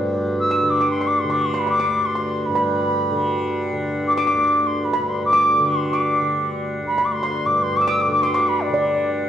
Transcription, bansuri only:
0, 0, Header, 1, 2, 480
1, 0, Start_track
1, 0, Tempo, 500000
1, 8914, End_track
2, 0, Start_track
2, 0, Title_t, "Bansuri"
2, 0, Program_c, 0, 73
2, 378, Note_on_c, 0, 88, 81
2, 667, Note_on_c, 0, 86, 75
2, 682, Note_off_c, 0, 88, 0
2, 859, Note_off_c, 0, 86, 0
2, 865, Note_on_c, 0, 84, 72
2, 1026, Note_on_c, 0, 86, 79
2, 1041, Note_off_c, 0, 84, 0
2, 1148, Note_on_c, 0, 84, 67
2, 1162, Note_off_c, 0, 86, 0
2, 1257, Note_on_c, 0, 86, 80
2, 1271, Note_off_c, 0, 84, 0
2, 1359, Note_on_c, 0, 84, 77
2, 1373, Note_off_c, 0, 86, 0
2, 1487, Note_on_c, 0, 83, 74
2, 1502, Note_off_c, 0, 84, 0
2, 1624, Note_off_c, 0, 83, 0
2, 1631, Note_on_c, 0, 86, 82
2, 1970, Note_on_c, 0, 84, 73
2, 1984, Note_off_c, 0, 86, 0
2, 2356, Note_on_c, 0, 83, 72
2, 2370, Note_off_c, 0, 84, 0
2, 3470, Note_off_c, 0, 83, 0
2, 3909, Note_on_c, 0, 86, 89
2, 3984, Note_off_c, 0, 86, 0
2, 3990, Note_on_c, 0, 86, 90
2, 4478, Note_on_c, 0, 84, 76
2, 4492, Note_off_c, 0, 86, 0
2, 4651, Note_on_c, 0, 83, 67
2, 4666, Note_off_c, 0, 84, 0
2, 4876, Note_on_c, 0, 84, 72
2, 4890, Note_off_c, 0, 83, 0
2, 5035, Note_off_c, 0, 84, 0
2, 5042, Note_on_c, 0, 86, 95
2, 5488, Note_on_c, 0, 84, 77
2, 5503, Note_off_c, 0, 86, 0
2, 5619, Note_on_c, 0, 86, 75
2, 5633, Note_off_c, 0, 84, 0
2, 6207, Note_off_c, 0, 86, 0
2, 6596, Note_on_c, 0, 83, 81
2, 6763, Note_on_c, 0, 86, 58
2, 6777, Note_off_c, 0, 83, 0
2, 6834, Note_on_c, 0, 84, 87
2, 6849, Note_off_c, 0, 86, 0
2, 7159, Note_on_c, 0, 86, 82
2, 7174, Note_off_c, 0, 84, 0
2, 7320, Note_on_c, 0, 84, 89
2, 7334, Note_off_c, 0, 86, 0
2, 7455, Note_on_c, 0, 86, 90
2, 7469, Note_off_c, 0, 84, 0
2, 7578, Note_on_c, 0, 88, 90
2, 7592, Note_off_c, 0, 86, 0
2, 7684, Note_on_c, 0, 86, 82
2, 7699, Note_off_c, 0, 88, 0
2, 7780, Note_off_c, 0, 86, 0
2, 7786, Note_on_c, 0, 86, 94
2, 7892, Note_on_c, 0, 84, 88
2, 7907, Note_off_c, 0, 86, 0
2, 8009, Note_on_c, 0, 86, 82
2, 8024, Note_off_c, 0, 84, 0
2, 8143, Note_on_c, 0, 83, 83
2, 8157, Note_off_c, 0, 86, 0
2, 8277, Note_on_c, 0, 74, 74
2, 8292, Note_off_c, 0, 83, 0
2, 8914, Note_off_c, 0, 74, 0
2, 8914, End_track
0, 0, End_of_file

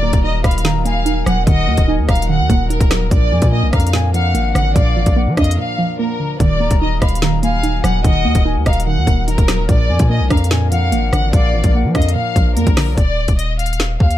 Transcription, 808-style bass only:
0, 0, Header, 1, 2, 480
1, 0, Start_track
1, 0, Key_signature, -6, "minor"
1, 0, Tempo, 410959
1, 1716, Time_signature, 4, 2, 24, 8
1, 16561, End_track
2, 0, Start_track
2, 0, Title_t, "808-style bass"
2, 0, Program_c, 0, 38
2, 36, Note_on_c, 0, 26, 100
2, 150, Note_off_c, 0, 26, 0
2, 156, Note_on_c, 0, 27, 101
2, 502, Note_off_c, 0, 27, 0
2, 516, Note_on_c, 0, 27, 102
2, 1438, Note_off_c, 0, 27, 0
2, 1476, Note_on_c, 0, 27, 105
2, 1706, Note_off_c, 0, 27, 0
2, 1717, Note_on_c, 0, 27, 107
2, 1956, Note_on_c, 0, 39, 104
2, 1973, Note_off_c, 0, 27, 0
2, 2070, Note_off_c, 0, 39, 0
2, 2076, Note_on_c, 0, 26, 107
2, 2317, Note_on_c, 0, 39, 104
2, 2334, Note_off_c, 0, 26, 0
2, 2430, Note_off_c, 0, 39, 0
2, 2436, Note_on_c, 0, 27, 106
2, 2797, Note_on_c, 0, 39, 100
2, 2814, Note_off_c, 0, 27, 0
2, 2910, Note_off_c, 0, 39, 0
2, 2915, Note_on_c, 0, 27, 108
2, 3261, Note_off_c, 0, 27, 0
2, 3276, Note_on_c, 0, 27, 104
2, 3622, Note_off_c, 0, 27, 0
2, 3636, Note_on_c, 0, 34, 109
2, 3875, Note_on_c, 0, 41, 100
2, 3893, Note_off_c, 0, 34, 0
2, 3990, Note_off_c, 0, 41, 0
2, 3995, Note_on_c, 0, 46, 106
2, 4235, Note_on_c, 0, 35, 100
2, 4252, Note_off_c, 0, 46, 0
2, 4350, Note_off_c, 0, 35, 0
2, 4356, Note_on_c, 0, 41, 104
2, 5075, Note_on_c, 0, 32, 102
2, 5093, Note_off_c, 0, 41, 0
2, 5304, Note_off_c, 0, 32, 0
2, 5315, Note_on_c, 0, 32, 109
2, 5546, Note_off_c, 0, 32, 0
2, 5556, Note_on_c, 0, 34, 106
2, 5795, Note_on_c, 0, 32, 101
2, 5812, Note_off_c, 0, 34, 0
2, 5909, Note_off_c, 0, 32, 0
2, 5916, Note_on_c, 0, 34, 101
2, 6155, Note_on_c, 0, 53, 103
2, 6172, Note_off_c, 0, 34, 0
2, 6269, Note_off_c, 0, 53, 0
2, 6276, Note_on_c, 0, 41, 106
2, 6506, Note_off_c, 0, 41, 0
2, 7476, Note_on_c, 0, 27, 112
2, 7715, Note_on_c, 0, 26, 102
2, 7733, Note_off_c, 0, 27, 0
2, 7830, Note_off_c, 0, 26, 0
2, 7836, Note_on_c, 0, 27, 99
2, 8182, Note_off_c, 0, 27, 0
2, 8197, Note_on_c, 0, 27, 106
2, 9118, Note_off_c, 0, 27, 0
2, 9155, Note_on_c, 0, 27, 109
2, 9386, Note_off_c, 0, 27, 0
2, 9396, Note_on_c, 0, 27, 108
2, 9636, Note_on_c, 0, 39, 100
2, 9654, Note_off_c, 0, 27, 0
2, 9750, Note_off_c, 0, 39, 0
2, 9755, Note_on_c, 0, 26, 103
2, 9996, Note_on_c, 0, 39, 97
2, 10014, Note_off_c, 0, 26, 0
2, 10110, Note_off_c, 0, 39, 0
2, 10117, Note_on_c, 0, 27, 106
2, 10476, Note_on_c, 0, 39, 101
2, 10494, Note_off_c, 0, 27, 0
2, 10590, Note_off_c, 0, 39, 0
2, 10596, Note_on_c, 0, 27, 106
2, 10941, Note_off_c, 0, 27, 0
2, 10957, Note_on_c, 0, 27, 106
2, 11302, Note_off_c, 0, 27, 0
2, 11316, Note_on_c, 0, 34, 106
2, 11556, Note_on_c, 0, 41, 102
2, 11573, Note_off_c, 0, 34, 0
2, 11670, Note_off_c, 0, 41, 0
2, 11676, Note_on_c, 0, 46, 108
2, 11915, Note_on_c, 0, 35, 104
2, 11933, Note_off_c, 0, 46, 0
2, 12030, Note_off_c, 0, 35, 0
2, 12036, Note_on_c, 0, 41, 105
2, 12755, Note_on_c, 0, 32, 99
2, 12773, Note_off_c, 0, 41, 0
2, 12984, Note_off_c, 0, 32, 0
2, 12995, Note_on_c, 0, 32, 107
2, 13226, Note_off_c, 0, 32, 0
2, 13236, Note_on_c, 0, 34, 108
2, 13477, Note_on_c, 0, 32, 100
2, 13494, Note_off_c, 0, 34, 0
2, 13590, Note_off_c, 0, 32, 0
2, 13596, Note_on_c, 0, 34, 105
2, 13835, Note_on_c, 0, 53, 99
2, 13853, Note_off_c, 0, 34, 0
2, 13950, Note_off_c, 0, 53, 0
2, 13957, Note_on_c, 0, 41, 103
2, 14187, Note_off_c, 0, 41, 0
2, 14435, Note_on_c, 0, 34, 107
2, 14675, Note_on_c, 0, 41, 99
2, 14692, Note_off_c, 0, 34, 0
2, 14789, Note_off_c, 0, 41, 0
2, 14796, Note_on_c, 0, 34, 110
2, 15036, Note_on_c, 0, 35, 100
2, 15054, Note_off_c, 0, 34, 0
2, 15150, Note_off_c, 0, 35, 0
2, 15155, Note_on_c, 0, 27, 105
2, 15396, Note_on_c, 0, 26, 101
2, 15414, Note_off_c, 0, 27, 0
2, 15510, Note_off_c, 0, 26, 0
2, 15515, Note_on_c, 0, 27, 101
2, 16322, Note_off_c, 0, 27, 0
2, 16356, Note_on_c, 0, 39, 102
2, 16561, Note_off_c, 0, 39, 0
2, 16561, End_track
0, 0, End_of_file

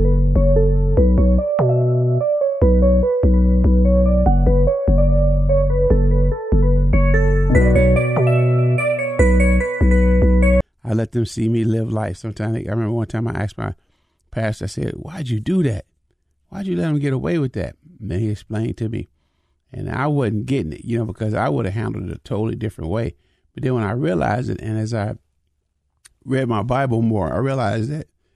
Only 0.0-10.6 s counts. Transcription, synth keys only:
0, 0, Header, 1, 2, 480
1, 0, Start_track
1, 0, Key_signature, 3, "minor"
1, 0, Tempo, 410959
1, 1136, Time_signature, 4, 2, 24, 8
1, 12388, End_track
2, 0, Start_track
2, 0, Title_t, "Synth keys"
2, 0, Program_c, 0, 88
2, 55, Note_on_c, 0, 71, 70
2, 146, Note_off_c, 0, 71, 0
2, 416, Note_on_c, 0, 73, 81
2, 598, Note_off_c, 0, 73, 0
2, 656, Note_on_c, 0, 69, 77
2, 1107, Note_off_c, 0, 69, 0
2, 1136, Note_on_c, 0, 71, 80
2, 1318, Note_off_c, 0, 71, 0
2, 1376, Note_on_c, 0, 73, 77
2, 1558, Note_off_c, 0, 73, 0
2, 1616, Note_on_c, 0, 74, 80
2, 1954, Note_off_c, 0, 74, 0
2, 1976, Note_on_c, 0, 76, 70
2, 2540, Note_off_c, 0, 76, 0
2, 2575, Note_on_c, 0, 74, 83
2, 2758, Note_off_c, 0, 74, 0
2, 2816, Note_on_c, 0, 73, 69
2, 2998, Note_off_c, 0, 73, 0
2, 3056, Note_on_c, 0, 71, 102
2, 3238, Note_off_c, 0, 71, 0
2, 3296, Note_on_c, 0, 73, 99
2, 3478, Note_off_c, 0, 73, 0
2, 3536, Note_on_c, 0, 71, 81
2, 3875, Note_off_c, 0, 71, 0
2, 3896, Note_on_c, 0, 71, 77
2, 4460, Note_off_c, 0, 71, 0
2, 4495, Note_on_c, 0, 73, 79
2, 4678, Note_off_c, 0, 73, 0
2, 4736, Note_on_c, 0, 74, 81
2, 4918, Note_off_c, 0, 74, 0
2, 4976, Note_on_c, 0, 78, 84
2, 5159, Note_off_c, 0, 78, 0
2, 5215, Note_on_c, 0, 71, 83
2, 5398, Note_off_c, 0, 71, 0
2, 5456, Note_on_c, 0, 73, 82
2, 5794, Note_off_c, 0, 73, 0
2, 5816, Note_on_c, 0, 74, 80
2, 6380, Note_off_c, 0, 74, 0
2, 6416, Note_on_c, 0, 73, 92
2, 6598, Note_off_c, 0, 73, 0
2, 6655, Note_on_c, 0, 71, 86
2, 6838, Note_off_c, 0, 71, 0
2, 6896, Note_on_c, 0, 69, 90
2, 7078, Note_off_c, 0, 69, 0
2, 7136, Note_on_c, 0, 71, 79
2, 7318, Note_off_c, 0, 71, 0
2, 7376, Note_on_c, 0, 69, 86
2, 7714, Note_off_c, 0, 69, 0
2, 7736, Note_on_c, 0, 71, 72
2, 7827, Note_off_c, 0, 71, 0
2, 8097, Note_on_c, 0, 73, 84
2, 8279, Note_off_c, 0, 73, 0
2, 8337, Note_on_c, 0, 69, 75
2, 8788, Note_off_c, 0, 69, 0
2, 8816, Note_on_c, 0, 71, 82
2, 8998, Note_off_c, 0, 71, 0
2, 9057, Note_on_c, 0, 73, 80
2, 9239, Note_off_c, 0, 73, 0
2, 9298, Note_on_c, 0, 74, 79
2, 9635, Note_off_c, 0, 74, 0
2, 9657, Note_on_c, 0, 76, 70
2, 10221, Note_off_c, 0, 76, 0
2, 10256, Note_on_c, 0, 74, 85
2, 10438, Note_off_c, 0, 74, 0
2, 10496, Note_on_c, 0, 73, 69
2, 10678, Note_off_c, 0, 73, 0
2, 10737, Note_on_c, 0, 71, 102
2, 10919, Note_off_c, 0, 71, 0
2, 10976, Note_on_c, 0, 73, 99
2, 11158, Note_off_c, 0, 73, 0
2, 11217, Note_on_c, 0, 71, 76
2, 11555, Note_off_c, 0, 71, 0
2, 11577, Note_on_c, 0, 71, 73
2, 12140, Note_off_c, 0, 71, 0
2, 12176, Note_on_c, 0, 73, 78
2, 12358, Note_off_c, 0, 73, 0
2, 12388, End_track
0, 0, End_of_file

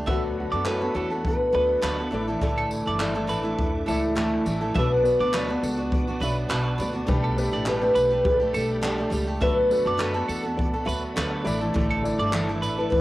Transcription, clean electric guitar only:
0, 0, Header, 1, 2, 480
1, 0, Start_track
1, 0, Key_signature, 2, "major"
1, 0, Tempo, 583658
1, 62, Time_signature, 4, 2, 24, 8
1, 10692, End_track
2, 0, Start_track
2, 0, Title_t, "Clean electric guitar"
2, 0, Program_c, 0, 27
2, 60, Note_on_c, 0, 76, 96
2, 187, Note_off_c, 0, 76, 0
2, 426, Note_on_c, 0, 74, 81
2, 533, Note_off_c, 0, 74, 0
2, 539, Note_on_c, 0, 71, 82
2, 769, Note_off_c, 0, 71, 0
2, 788, Note_on_c, 0, 69, 72
2, 911, Note_off_c, 0, 69, 0
2, 1272, Note_on_c, 0, 71, 72
2, 1394, Note_off_c, 0, 71, 0
2, 1505, Note_on_c, 0, 71, 77
2, 1855, Note_off_c, 0, 71, 0
2, 2120, Note_on_c, 0, 69, 63
2, 2222, Note_off_c, 0, 69, 0
2, 2364, Note_on_c, 0, 74, 74
2, 2464, Note_off_c, 0, 74, 0
2, 2707, Note_on_c, 0, 71, 77
2, 3057, Note_off_c, 0, 71, 0
2, 3192, Note_on_c, 0, 69, 64
2, 3315, Note_off_c, 0, 69, 0
2, 3910, Note_on_c, 0, 76, 94
2, 4035, Note_off_c, 0, 76, 0
2, 4280, Note_on_c, 0, 74, 88
2, 4383, Note_off_c, 0, 74, 0
2, 4393, Note_on_c, 0, 71, 82
2, 4634, Note_off_c, 0, 71, 0
2, 4634, Note_on_c, 0, 69, 80
2, 4757, Note_off_c, 0, 69, 0
2, 5111, Note_on_c, 0, 71, 78
2, 5235, Note_off_c, 0, 71, 0
2, 5343, Note_on_c, 0, 71, 78
2, 5695, Note_off_c, 0, 71, 0
2, 5955, Note_on_c, 0, 69, 65
2, 6060, Note_off_c, 0, 69, 0
2, 6194, Note_on_c, 0, 74, 71
2, 6299, Note_off_c, 0, 74, 0
2, 6542, Note_on_c, 0, 71, 74
2, 6894, Note_off_c, 0, 71, 0
2, 7026, Note_on_c, 0, 69, 71
2, 7152, Note_off_c, 0, 69, 0
2, 7747, Note_on_c, 0, 76, 95
2, 7871, Note_off_c, 0, 76, 0
2, 8120, Note_on_c, 0, 74, 84
2, 8221, Note_off_c, 0, 74, 0
2, 8225, Note_on_c, 0, 71, 80
2, 8453, Note_off_c, 0, 71, 0
2, 8458, Note_on_c, 0, 69, 79
2, 8586, Note_off_c, 0, 69, 0
2, 8944, Note_on_c, 0, 71, 77
2, 9069, Note_off_c, 0, 71, 0
2, 9189, Note_on_c, 0, 71, 81
2, 9535, Note_off_c, 0, 71, 0
2, 9791, Note_on_c, 0, 69, 69
2, 9895, Note_off_c, 0, 69, 0
2, 10029, Note_on_c, 0, 74, 80
2, 10133, Note_off_c, 0, 74, 0
2, 10380, Note_on_c, 0, 71, 73
2, 10692, Note_off_c, 0, 71, 0
2, 10692, End_track
0, 0, End_of_file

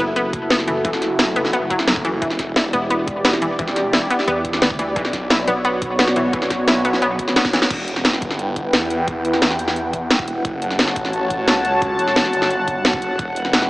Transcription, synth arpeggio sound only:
0, 0, Header, 1, 2, 480
1, 0, Start_track
1, 0, Tempo, 342857
1, 1186, Time_signature, 4, 2, 24, 8
1, 19169, End_track
2, 0, Start_track
2, 0, Title_t, "Synth arpeggio sound"
2, 0, Program_c, 0, 84
2, 226, Note_on_c, 0, 59, 85
2, 278, Note_off_c, 0, 59, 0
2, 706, Note_on_c, 0, 59, 106
2, 758, Note_off_c, 0, 59, 0
2, 945, Note_on_c, 0, 52, 76
2, 1033, Note_off_c, 0, 52, 0
2, 1186, Note_on_c, 0, 52, 84
2, 1273, Note_off_c, 0, 52, 0
2, 1665, Note_on_c, 0, 64, 79
2, 1753, Note_off_c, 0, 64, 0
2, 1905, Note_on_c, 0, 59, 78
2, 1993, Note_off_c, 0, 59, 0
2, 2145, Note_on_c, 0, 59, 84
2, 2198, Note_off_c, 0, 59, 0
2, 2385, Note_on_c, 0, 54, 104
2, 2473, Note_off_c, 0, 54, 0
2, 2625, Note_on_c, 0, 54, 78
2, 2678, Note_off_c, 0, 54, 0
2, 2865, Note_on_c, 0, 52, 102
2, 2953, Note_off_c, 0, 52, 0
2, 3105, Note_on_c, 0, 52, 83
2, 3193, Note_off_c, 0, 52, 0
2, 3584, Note_on_c, 0, 64, 76
2, 3672, Note_off_c, 0, 64, 0
2, 3825, Note_on_c, 0, 59, 82
2, 3913, Note_off_c, 0, 59, 0
2, 4066, Note_on_c, 0, 59, 84
2, 4118, Note_off_c, 0, 59, 0
2, 4546, Note_on_c, 0, 59, 104
2, 4598, Note_off_c, 0, 59, 0
2, 4785, Note_on_c, 0, 52, 74
2, 4873, Note_off_c, 0, 52, 0
2, 5026, Note_on_c, 0, 52, 81
2, 5113, Note_off_c, 0, 52, 0
2, 5506, Note_on_c, 0, 64, 80
2, 5593, Note_off_c, 0, 64, 0
2, 5746, Note_on_c, 0, 59, 81
2, 5833, Note_off_c, 0, 59, 0
2, 5986, Note_on_c, 0, 59, 87
2, 6038, Note_off_c, 0, 59, 0
2, 6466, Note_on_c, 0, 59, 100
2, 6518, Note_off_c, 0, 59, 0
2, 6706, Note_on_c, 0, 52, 76
2, 6793, Note_off_c, 0, 52, 0
2, 6946, Note_on_c, 0, 52, 83
2, 7033, Note_off_c, 0, 52, 0
2, 7426, Note_on_c, 0, 64, 78
2, 7513, Note_off_c, 0, 64, 0
2, 7666, Note_on_c, 0, 59, 77
2, 7753, Note_off_c, 0, 59, 0
2, 7906, Note_on_c, 0, 59, 86
2, 7958, Note_off_c, 0, 59, 0
2, 8386, Note_on_c, 0, 59, 102
2, 8438, Note_off_c, 0, 59, 0
2, 8626, Note_on_c, 0, 52, 76
2, 8713, Note_off_c, 0, 52, 0
2, 8866, Note_on_c, 0, 52, 84
2, 8953, Note_off_c, 0, 52, 0
2, 9346, Note_on_c, 0, 64, 79
2, 9433, Note_off_c, 0, 64, 0
2, 9587, Note_on_c, 0, 59, 79
2, 9673, Note_off_c, 0, 59, 0
2, 9827, Note_on_c, 0, 59, 88
2, 9879, Note_off_c, 0, 59, 0
2, 10306, Note_on_c, 0, 59, 100
2, 10358, Note_off_c, 0, 59, 0
2, 10547, Note_on_c, 0, 52, 75
2, 10633, Note_off_c, 0, 52, 0
2, 19169, End_track
0, 0, End_of_file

